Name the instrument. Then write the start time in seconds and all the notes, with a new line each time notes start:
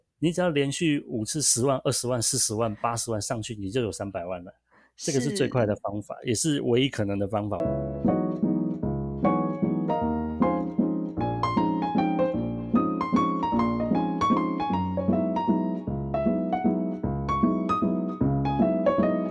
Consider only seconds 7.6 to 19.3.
grand piano
Already playing: E4 B4 C#5 E5
7.64 C#2
8.04 E3 F#3 G#3 B3 D#4 F#4 C#5 F#5
8.09 D#5
8.42 E3 F#3 G#3 B3 D#4
8.83 C#2
9.22 E3 F#3 G#3 B3 D#4 C#5 F#5 G#5 C#6
9.62 E3 F#3 G#3 B3 D#4
9.88 A#4 D#5 F5 A#5
10.01 D#2
10.40 F3 G#3 C4 C#4 D#4 C5 F5 G#5 C6
10.78 F3 G#3 C4 C#4 D#4
11.17 A#1 A#2 G#5
11.43 C6
11.56 F3 G#3 C4 C#4 D#4 A#5
11.82 G#5
11.95 F3 G#3 C4 C#4 D#4 G5
12.19 C5
12.34 A#1
12.73 F3 G#3 C4 C#4 D#4 D#6
13.01 C6
13.12 F3 G#3 C4 C#4 D#4 C#6
13.43 A#5
13.52 A#1 A#2
13.59 C6
13.80 D#5
13.91 F3 G#3 C4 C#4 D#4
13.95 G#5
14.21 C#6
14.30 F3 G#3 C4 C#4 D#4
14.37 C6
14.60 G#5
14.70 F#2 A#5
14.97 C#5
15.08 F#3 G#3 B3 D#4 E4
15.13 E5
15.36 A#5
15.47 F#3 G#3 B3 D#4 E4
15.87 C#2
16.14 E5
16.25 F#3 G#3 B3 D#4 E4
16.53 F#5
16.64 F#3 G#3 B3 D#4 E4
17.03 C#2
17.29 C#6
17.43 F#3 G#3 B3 D#4 E4
17.69 D#6
17.82 F#3 G#3 B3 D#4 E4
18.21 C#2 C#3
18.45 G#5
18.59 F#3 G#3 B3 D#4 E4 E5
18.86 C#5
18.98 F#3 G#3 B3 D#4 E4
19.03 D#5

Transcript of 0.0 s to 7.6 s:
你只要连续五次十万、二十万、四十万、八十万上去，你就有三百万了。这个是最快的方法，也是唯一可能的方法。